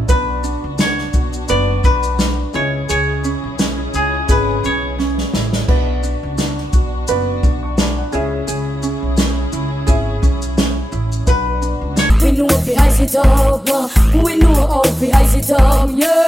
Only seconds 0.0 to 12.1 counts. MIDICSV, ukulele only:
0, 0, Header, 1, 2, 480
1, 0, Start_track
1, 0, Tempo, 698487
1, 63, Time_signature, 4, 2, 24, 8
1, 8314, End_track
2, 0, Start_track
2, 0, Title_t, "Ukulele"
2, 0, Program_c, 0, 24
2, 0, Note_on_c, 0, 61, 68
2, 0, Note_on_c, 0, 64, 59
2, 59, Note_on_c, 0, 71, 79
2, 112, Note_off_c, 0, 64, 0
2, 115, Note_off_c, 0, 61, 0
2, 300, Note_on_c, 0, 62, 58
2, 529, Note_off_c, 0, 62, 0
2, 537, Note_on_c, 0, 62, 67
2, 785, Note_on_c, 0, 66, 58
2, 1017, Note_off_c, 0, 71, 0
2, 1025, Note_on_c, 0, 71, 83
2, 1260, Note_off_c, 0, 62, 0
2, 1268, Note_on_c, 0, 62, 58
2, 1497, Note_off_c, 0, 62, 0
2, 1506, Note_on_c, 0, 62, 72
2, 1745, Note_on_c, 0, 68, 75
2, 1746, Note_off_c, 0, 71, 0
2, 1798, Note_off_c, 0, 62, 0
2, 1799, Note_off_c, 0, 66, 0
2, 1978, Note_off_c, 0, 68, 0
2, 1986, Note_on_c, 0, 68, 81
2, 2227, Note_on_c, 0, 61, 59
2, 2461, Note_off_c, 0, 61, 0
2, 2469, Note_on_c, 0, 61, 69
2, 2705, Note_on_c, 0, 64, 57
2, 2938, Note_off_c, 0, 68, 0
2, 2947, Note_on_c, 0, 68, 85
2, 3180, Note_off_c, 0, 61, 0
2, 3188, Note_on_c, 0, 61, 56
2, 3418, Note_off_c, 0, 61, 0
2, 3426, Note_on_c, 0, 61, 66
2, 3658, Note_off_c, 0, 64, 0
2, 3666, Note_on_c, 0, 64, 58
2, 3905, Note_on_c, 0, 71, 78
2, 3907, Note_off_c, 0, 68, 0
2, 3959, Note_off_c, 0, 64, 0
2, 3960, Note_off_c, 0, 61, 0
2, 4145, Note_on_c, 0, 62, 60
2, 4375, Note_off_c, 0, 62, 0
2, 4383, Note_on_c, 0, 62, 64
2, 4628, Note_on_c, 0, 66, 57
2, 4860, Note_off_c, 0, 71, 0
2, 4868, Note_on_c, 0, 71, 82
2, 5099, Note_off_c, 0, 62, 0
2, 5107, Note_on_c, 0, 62, 57
2, 5336, Note_off_c, 0, 62, 0
2, 5344, Note_on_c, 0, 62, 70
2, 5583, Note_on_c, 0, 68, 74
2, 5588, Note_off_c, 0, 71, 0
2, 5639, Note_off_c, 0, 62, 0
2, 5641, Note_off_c, 0, 66, 0
2, 5815, Note_off_c, 0, 68, 0
2, 5824, Note_on_c, 0, 68, 76
2, 6065, Note_on_c, 0, 61, 61
2, 6295, Note_off_c, 0, 61, 0
2, 6304, Note_on_c, 0, 61, 67
2, 6545, Note_on_c, 0, 64, 61
2, 6773, Note_off_c, 0, 68, 0
2, 6781, Note_on_c, 0, 68, 81
2, 7014, Note_off_c, 0, 61, 0
2, 7022, Note_on_c, 0, 61, 58
2, 7257, Note_off_c, 0, 61, 0
2, 7265, Note_on_c, 0, 61, 70
2, 7495, Note_off_c, 0, 64, 0
2, 7503, Note_on_c, 0, 64, 58
2, 7744, Note_off_c, 0, 68, 0
2, 7746, Note_on_c, 0, 71, 84
2, 7798, Note_off_c, 0, 64, 0
2, 7799, Note_off_c, 0, 61, 0
2, 7983, Note_on_c, 0, 62, 59
2, 8211, Note_off_c, 0, 62, 0
2, 8220, Note_on_c, 0, 62, 71
2, 8314, Note_off_c, 0, 62, 0
2, 8314, Note_off_c, 0, 71, 0
2, 8314, End_track
0, 0, End_of_file